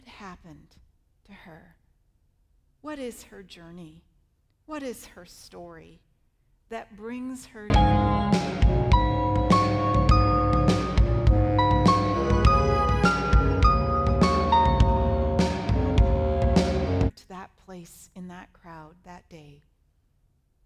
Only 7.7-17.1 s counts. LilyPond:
<<
  \new Staff \with { instrumentName = "Synth bell" } { \time 4/4 \key gis \dorian \tempo 4 = 102 gis''2 b''4 cis'''4 | dis'''2 r8 b''8 cis'''4 | dis'''4 eis'''4 dis'''4 cis'''8 ais''8~ | ais''2~ ais''8 r4. | }
  \new Staff \with { instrumentName = "Bass clarinet" } { \clef bass \time 4/4 \key gis \dorian gis,4 r8 b,8 gis,2 | gis,4~ gis,16 r16 ais,8 gis,4. cis,8 | dis,4 r8 fis,8 dis,2 | dis,4~ dis,16 r16 eis,8 dis,4. fis,8 | }
  \new DrumStaff \with { instrumentName = "Drums" } \drummode { \time 4/4 <bd tomfh>4 sn8 <bd tomfh>8 <bd tomfh>8. tomfh16 sn8. tomfh16 | <bd tomfh>8. tomfh16 sn8 <bd tomfh>8 <bd tomfh>8. tomfh16 sn8. tomfh16 | <bd tomfh>8. tomfh16 sn8 <bd tomfh>8 <bd tomfh>8. tomfh16 sn8. tomfh16 | <bd tomfh>4 sn8 tomfh8 <bd tomfh>8. tomfh16 sn8. tomfh16 | }
>>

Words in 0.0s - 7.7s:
happened to her. What is her journey? What is her story that brings her